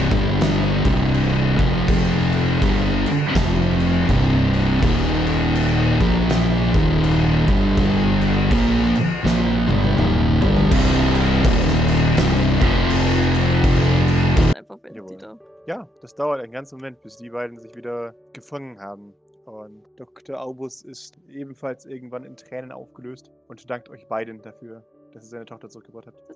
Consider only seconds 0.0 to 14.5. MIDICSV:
0, 0, Header, 1, 5, 480
1, 0, Start_track
1, 0, Key_signature, -3, "minor"
1, 0, Tempo, 735294
1, 1232, Time_signature, 4, 2, 24, 8
1, 9484, End_track
2, 0, Start_track
2, 0, Title_t, "Distorted electric guitar"
2, 0, Program_c, 0, 30
2, 0, Note_on_c, 0, 48, 100
2, 69, Note_off_c, 0, 48, 0
2, 70, Note_on_c, 0, 43, 98
2, 75, Note_on_c, 0, 50, 98
2, 79, Note_on_c, 0, 55, 112
2, 547, Note_off_c, 0, 43, 0
2, 549, Note_off_c, 0, 50, 0
2, 551, Note_off_c, 0, 55, 0
2, 558, Note_on_c, 0, 36, 87
2, 563, Note_on_c, 0, 43, 104
2, 567, Note_on_c, 0, 48, 108
2, 1032, Note_off_c, 0, 36, 0
2, 1035, Note_off_c, 0, 43, 0
2, 1035, Note_off_c, 0, 48, 0
2, 1037, Note_on_c, 0, 41, 92
2, 1043, Note_on_c, 0, 48, 87
2, 1048, Note_on_c, 0, 53, 97
2, 1707, Note_off_c, 0, 41, 0
2, 1710, Note_off_c, 0, 48, 0
2, 1710, Note_on_c, 0, 43, 99
2, 1712, Note_off_c, 0, 53, 0
2, 1716, Note_on_c, 0, 50, 91
2, 1720, Note_on_c, 0, 55, 93
2, 1994, Note_off_c, 0, 43, 0
2, 1997, Note_off_c, 0, 50, 0
2, 1998, Note_off_c, 0, 55, 0
2, 2190, Note_on_c, 0, 41, 92
2, 2197, Note_on_c, 0, 48, 105
2, 2200, Note_on_c, 0, 53, 111
2, 2669, Note_off_c, 0, 41, 0
2, 2672, Note_off_c, 0, 48, 0
2, 2674, Note_off_c, 0, 53, 0
2, 2675, Note_on_c, 0, 36, 100
2, 2680, Note_on_c, 0, 43, 107
2, 2683, Note_on_c, 0, 48, 89
2, 3147, Note_off_c, 0, 36, 0
2, 3150, Note_on_c, 0, 39, 96
2, 3153, Note_off_c, 0, 43, 0
2, 3156, Note_off_c, 0, 48, 0
2, 3156, Note_on_c, 0, 46, 105
2, 3159, Note_on_c, 0, 51, 110
2, 3915, Note_off_c, 0, 39, 0
2, 3915, Note_off_c, 0, 46, 0
2, 3920, Note_off_c, 0, 51, 0
2, 3923, Note_on_c, 0, 46, 92
2, 3927, Note_on_c, 0, 53, 102
2, 3929, Note_on_c, 0, 58, 98
2, 4397, Note_off_c, 0, 46, 0
2, 4399, Note_off_c, 0, 53, 0
2, 4400, Note_off_c, 0, 58, 0
2, 4407, Note_on_c, 0, 39, 99
2, 4414, Note_on_c, 0, 46, 94
2, 4414, Note_on_c, 0, 51, 118
2, 4879, Note_off_c, 0, 39, 0
2, 4882, Note_off_c, 0, 46, 0
2, 4882, Note_off_c, 0, 51, 0
2, 4885, Note_on_c, 0, 43, 86
2, 4890, Note_on_c, 0, 50, 96
2, 4895, Note_on_c, 0, 55, 93
2, 5548, Note_off_c, 0, 43, 0
2, 5550, Note_on_c, 0, 46, 102
2, 5551, Note_off_c, 0, 50, 0
2, 5554, Note_on_c, 0, 53, 90
2, 5555, Note_off_c, 0, 55, 0
2, 5559, Note_on_c, 0, 58, 101
2, 5834, Note_off_c, 0, 46, 0
2, 5835, Note_off_c, 0, 53, 0
2, 5838, Note_off_c, 0, 58, 0
2, 6029, Note_on_c, 0, 46, 87
2, 6035, Note_on_c, 0, 53, 92
2, 6040, Note_on_c, 0, 58, 104
2, 6311, Note_off_c, 0, 46, 0
2, 6314, Note_on_c, 0, 43, 86
2, 6315, Note_off_c, 0, 53, 0
2, 6318, Note_off_c, 0, 58, 0
2, 6318, Note_on_c, 0, 50, 104
2, 6324, Note_on_c, 0, 55, 103
2, 6504, Note_off_c, 0, 43, 0
2, 6506, Note_off_c, 0, 50, 0
2, 6509, Note_off_c, 0, 55, 0
2, 6512, Note_on_c, 0, 39, 76
2, 6517, Note_on_c, 0, 46, 88
2, 6522, Note_on_c, 0, 51, 100
2, 6793, Note_off_c, 0, 39, 0
2, 6795, Note_off_c, 0, 46, 0
2, 6798, Note_off_c, 0, 51, 0
2, 6805, Note_on_c, 0, 43, 74
2, 6811, Note_on_c, 0, 50, 90
2, 6815, Note_on_c, 0, 55, 96
2, 6988, Note_off_c, 0, 43, 0
2, 6991, Note_off_c, 0, 50, 0
2, 6993, Note_off_c, 0, 55, 0
2, 6997, Note_on_c, 0, 36, 91
2, 7001, Note_on_c, 0, 43, 118
2, 7006, Note_on_c, 0, 48, 117
2, 7467, Note_off_c, 0, 36, 0
2, 7469, Note_off_c, 0, 43, 0
2, 7471, Note_off_c, 0, 48, 0
2, 7479, Note_on_c, 0, 39, 100
2, 7487, Note_on_c, 0, 46, 112
2, 7488, Note_on_c, 0, 51, 103
2, 7947, Note_off_c, 0, 39, 0
2, 7949, Note_on_c, 0, 36, 95
2, 7950, Note_off_c, 0, 46, 0
2, 7951, Note_off_c, 0, 51, 0
2, 7959, Note_on_c, 0, 43, 96
2, 7959, Note_on_c, 0, 48, 126
2, 8228, Note_off_c, 0, 36, 0
2, 8232, Note_off_c, 0, 43, 0
2, 8232, Note_off_c, 0, 48, 0
2, 8240, Note_on_c, 0, 41, 109
2, 8243, Note_on_c, 0, 48, 109
2, 8249, Note_on_c, 0, 53, 111
2, 9377, Note_off_c, 0, 41, 0
2, 9379, Note_off_c, 0, 48, 0
2, 9381, Note_on_c, 0, 39, 104
2, 9382, Note_off_c, 0, 53, 0
2, 9388, Note_on_c, 0, 46, 108
2, 9388, Note_on_c, 0, 51, 110
2, 9484, Note_off_c, 0, 39, 0
2, 9484, Note_off_c, 0, 46, 0
2, 9484, Note_off_c, 0, 51, 0
2, 9484, End_track
3, 0, Start_track
3, 0, Title_t, "Distorted electric guitar"
3, 0, Program_c, 1, 30
3, 0, Note_on_c, 1, 43, 94
3, 66, Note_off_c, 1, 43, 0
3, 7461, Note_on_c, 1, 46, 82
3, 7937, Note_off_c, 1, 46, 0
3, 9484, End_track
4, 0, Start_track
4, 0, Title_t, "Fingered electric bass"
4, 0, Program_c, 2, 33
4, 74, Note_on_c, 2, 31, 94
4, 531, Note_off_c, 2, 31, 0
4, 558, Note_on_c, 2, 24, 97
4, 1015, Note_off_c, 2, 24, 0
4, 1041, Note_on_c, 2, 29, 89
4, 1688, Note_off_c, 2, 29, 0
4, 1709, Note_on_c, 2, 31, 89
4, 1981, Note_off_c, 2, 31, 0
4, 2191, Note_on_c, 2, 29, 90
4, 2649, Note_off_c, 2, 29, 0
4, 2672, Note_on_c, 2, 24, 96
4, 3130, Note_off_c, 2, 24, 0
4, 3152, Note_on_c, 2, 27, 87
4, 3899, Note_off_c, 2, 27, 0
4, 3922, Note_on_c, 2, 34, 95
4, 4379, Note_off_c, 2, 34, 0
4, 4403, Note_on_c, 2, 27, 88
4, 4859, Note_off_c, 2, 27, 0
4, 4886, Note_on_c, 2, 31, 90
4, 5531, Note_off_c, 2, 31, 0
4, 5558, Note_on_c, 2, 34, 93
4, 5826, Note_off_c, 2, 34, 0
4, 6036, Note_on_c, 2, 34, 97
4, 6304, Note_off_c, 2, 34, 0
4, 6329, Note_on_c, 2, 31, 85
4, 6504, Note_off_c, 2, 31, 0
4, 6518, Note_on_c, 2, 27, 95
4, 6784, Note_off_c, 2, 27, 0
4, 6810, Note_on_c, 2, 31, 90
4, 6983, Note_off_c, 2, 31, 0
4, 6997, Note_on_c, 2, 24, 86
4, 7446, Note_off_c, 2, 24, 0
4, 7473, Note_on_c, 2, 27, 105
4, 7923, Note_off_c, 2, 27, 0
4, 7944, Note_on_c, 2, 24, 105
4, 8213, Note_off_c, 2, 24, 0
4, 8240, Note_on_c, 2, 29, 88
4, 9357, Note_off_c, 2, 29, 0
4, 9385, Note_on_c, 2, 27, 109
4, 9484, Note_off_c, 2, 27, 0
4, 9484, End_track
5, 0, Start_track
5, 0, Title_t, "Drums"
5, 74, Note_on_c, 9, 49, 47
5, 75, Note_on_c, 9, 36, 106
5, 139, Note_off_c, 9, 49, 0
5, 140, Note_off_c, 9, 36, 0
5, 267, Note_on_c, 9, 49, 68
5, 274, Note_on_c, 9, 38, 114
5, 332, Note_off_c, 9, 49, 0
5, 339, Note_off_c, 9, 38, 0
5, 555, Note_on_c, 9, 49, 63
5, 556, Note_on_c, 9, 36, 111
5, 620, Note_off_c, 9, 49, 0
5, 621, Note_off_c, 9, 36, 0
5, 746, Note_on_c, 9, 49, 66
5, 811, Note_off_c, 9, 49, 0
5, 1038, Note_on_c, 9, 36, 98
5, 1039, Note_on_c, 9, 49, 52
5, 1104, Note_off_c, 9, 36, 0
5, 1105, Note_off_c, 9, 49, 0
5, 1229, Note_on_c, 9, 49, 88
5, 1230, Note_on_c, 9, 36, 112
5, 1294, Note_off_c, 9, 49, 0
5, 1295, Note_off_c, 9, 36, 0
5, 1519, Note_on_c, 9, 49, 55
5, 1585, Note_off_c, 9, 49, 0
5, 1710, Note_on_c, 9, 36, 114
5, 1710, Note_on_c, 9, 49, 84
5, 1775, Note_off_c, 9, 49, 0
5, 1776, Note_off_c, 9, 36, 0
5, 1999, Note_on_c, 9, 49, 56
5, 2064, Note_off_c, 9, 49, 0
5, 2188, Note_on_c, 9, 49, 81
5, 2189, Note_on_c, 9, 36, 110
5, 2195, Note_on_c, 9, 38, 124
5, 2253, Note_off_c, 9, 49, 0
5, 2255, Note_off_c, 9, 36, 0
5, 2260, Note_off_c, 9, 38, 0
5, 2481, Note_on_c, 9, 49, 63
5, 2547, Note_off_c, 9, 49, 0
5, 2670, Note_on_c, 9, 36, 100
5, 2673, Note_on_c, 9, 49, 70
5, 2736, Note_off_c, 9, 36, 0
5, 2738, Note_off_c, 9, 49, 0
5, 2960, Note_on_c, 9, 49, 56
5, 3026, Note_off_c, 9, 49, 0
5, 3150, Note_on_c, 9, 36, 115
5, 3150, Note_on_c, 9, 49, 84
5, 3215, Note_off_c, 9, 36, 0
5, 3215, Note_off_c, 9, 49, 0
5, 3438, Note_on_c, 9, 49, 56
5, 3504, Note_off_c, 9, 49, 0
5, 3626, Note_on_c, 9, 49, 82
5, 3691, Note_off_c, 9, 49, 0
5, 3920, Note_on_c, 9, 36, 105
5, 3920, Note_on_c, 9, 49, 52
5, 3985, Note_off_c, 9, 49, 0
5, 3986, Note_off_c, 9, 36, 0
5, 4111, Note_on_c, 9, 49, 73
5, 4118, Note_on_c, 9, 38, 109
5, 4176, Note_off_c, 9, 49, 0
5, 4183, Note_off_c, 9, 38, 0
5, 4402, Note_on_c, 9, 36, 115
5, 4404, Note_on_c, 9, 49, 55
5, 4467, Note_off_c, 9, 36, 0
5, 4469, Note_off_c, 9, 49, 0
5, 4595, Note_on_c, 9, 49, 69
5, 4660, Note_off_c, 9, 49, 0
5, 4883, Note_on_c, 9, 36, 98
5, 4885, Note_on_c, 9, 49, 53
5, 4949, Note_off_c, 9, 36, 0
5, 4951, Note_off_c, 9, 49, 0
5, 5075, Note_on_c, 9, 36, 101
5, 5076, Note_on_c, 9, 49, 75
5, 5140, Note_off_c, 9, 36, 0
5, 5141, Note_off_c, 9, 49, 0
5, 5362, Note_on_c, 9, 49, 58
5, 5427, Note_off_c, 9, 49, 0
5, 5556, Note_on_c, 9, 36, 118
5, 5560, Note_on_c, 9, 49, 80
5, 5621, Note_off_c, 9, 36, 0
5, 5625, Note_off_c, 9, 49, 0
5, 5846, Note_on_c, 9, 49, 55
5, 5911, Note_off_c, 9, 49, 0
5, 6047, Note_on_c, 9, 38, 65
5, 6112, Note_off_c, 9, 38, 0
5, 6327, Note_on_c, 9, 48, 77
5, 6393, Note_off_c, 9, 48, 0
5, 6422, Note_on_c, 9, 48, 64
5, 6487, Note_off_c, 9, 48, 0
5, 6517, Note_on_c, 9, 47, 82
5, 6582, Note_off_c, 9, 47, 0
5, 6802, Note_on_c, 9, 43, 96
5, 6868, Note_off_c, 9, 43, 0
5, 6897, Note_on_c, 9, 43, 89
5, 6962, Note_off_c, 9, 43, 0
5, 6994, Note_on_c, 9, 36, 127
5, 6995, Note_on_c, 9, 49, 99
5, 6995, Note_on_c, 9, 57, 127
5, 7060, Note_off_c, 9, 36, 0
5, 7060, Note_off_c, 9, 49, 0
5, 7060, Note_off_c, 9, 57, 0
5, 7278, Note_on_c, 9, 49, 61
5, 7343, Note_off_c, 9, 49, 0
5, 7472, Note_on_c, 9, 36, 127
5, 7473, Note_on_c, 9, 49, 102
5, 7537, Note_off_c, 9, 36, 0
5, 7538, Note_off_c, 9, 49, 0
5, 7621, Note_on_c, 9, 38, 32
5, 7686, Note_off_c, 9, 38, 0
5, 7757, Note_on_c, 9, 49, 69
5, 7822, Note_off_c, 9, 49, 0
5, 7945, Note_on_c, 9, 49, 92
5, 7952, Note_on_c, 9, 38, 119
5, 8010, Note_off_c, 9, 49, 0
5, 8018, Note_off_c, 9, 38, 0
5, 8233, Note_on_c, 9, 49, 71
5, 8236, Note_on_c, 9, 36, 115
5, 8298, Note_off_c, 9, 49, 0
5, 8301, Note_off_c, 9, 36, 0
5, 8422, Note_on_c, 9, 49, 88
5, 8487, Note_off_c, 9, 49, 0
5, 8712, Note_on_c, 9, 49, 55
5, 8777, Note_off_c, 9, 49, 0
5, 8903, Note_on_c, 9, 36, 115
5, 8904, Note_on_c, 9, 49, 93
5, 8969, Note_off_c, 9, 36, 0
5, 8969, Note_off_c, 9, 49, 0
5, 9191, Note_on_c, 9, 49, 59
5, 9256, Note_off_c, 9, 49, 0
5, 9378, Note_on_c, 9, 49, 107
5, 9381, Note_on_c, 9, 36, 121
5, 9443, Note_off_c, 9, 49, 0
5, 9446, Note_off_c, 9, 36, 0
5, 9484, End_track
0, 0, End_of_file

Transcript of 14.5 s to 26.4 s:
einfach wenn Jawohl. die da. Ja, das dauert einen ganzen Moment, bis die beiden sich wieder gefangen haben. Und Dr. Aubus ist ebenfalls irgendwann in Tränen aufgelöst und dankt euch beiden dafür, dass ihr seine Tochter zurückgebracht habt. Das